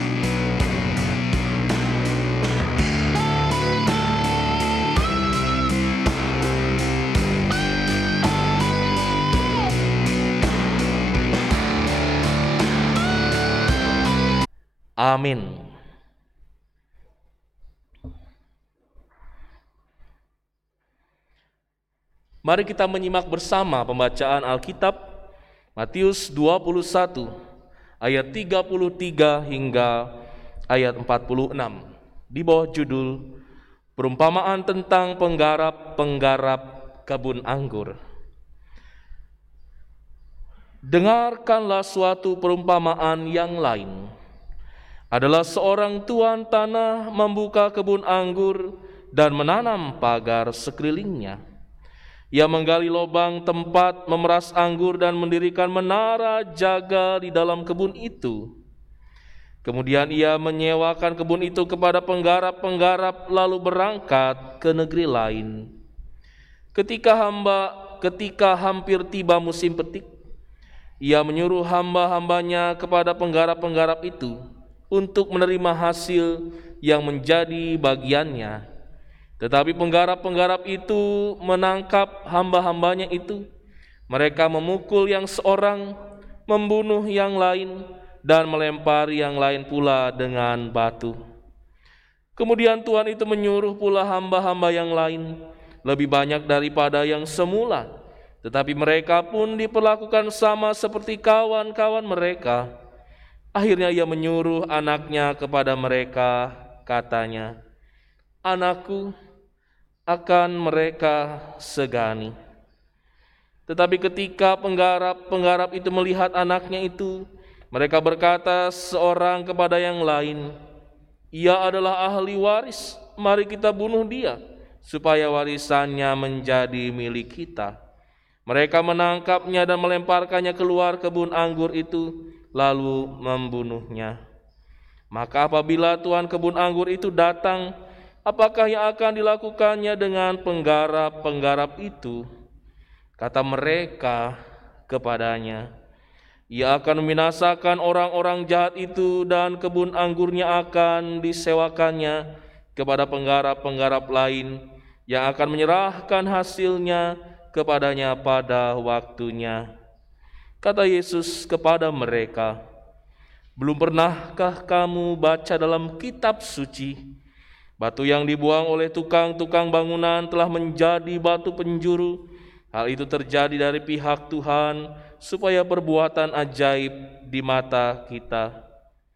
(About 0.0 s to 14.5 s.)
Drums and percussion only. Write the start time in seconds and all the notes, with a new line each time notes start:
0.23 closed hi-hat
0.60 kick, closed hi-hat
0.97 closed hi-hat
1.33 kick, closed hi-hat
1.69 snare, closed hi-hat
2.05 closed hi-hat
2.43 snare
2.60 floor tom
2.78 kick, crash
3.15 closed hi-hat
3.51 closed hi-hat
3.87 snare, closed hi-hat
4.24 closed hi-hat
4.60 closed hi-hat
4.96 kick, closed hi-hat
5.33 closed hi-hat
5.69 closed hi-hat
6.06 kick, snare, closed hi-hat
6.42 closed hi-hat
6.79 closed hi-hat
7.15 kick, closed hi-hat
7.52 closed hi-hat
7.87 closed hi-hat
8.24 snare, closed hi-hat
8.60 closed hi-hat
8.96 closed hi-hat
9.33 kick, closed hi-hat
9.70 closed hi-hat
10.06 closed hi-hat
10.42 kick, snare, closed hi-hat
10.79 closed hi-hat
11.15 kick
11.33 snare
11.51 kick, closed hi-hat
11.87 closed hi-hat
12.23 closed hi-hat
12.59 snare, closed hi-hat
12.96 closed hi-hat
13.32 closed hi-hat
13.68 kick, closed hi-hat
14.05 closed hi-hat
14.41 closed hi-hat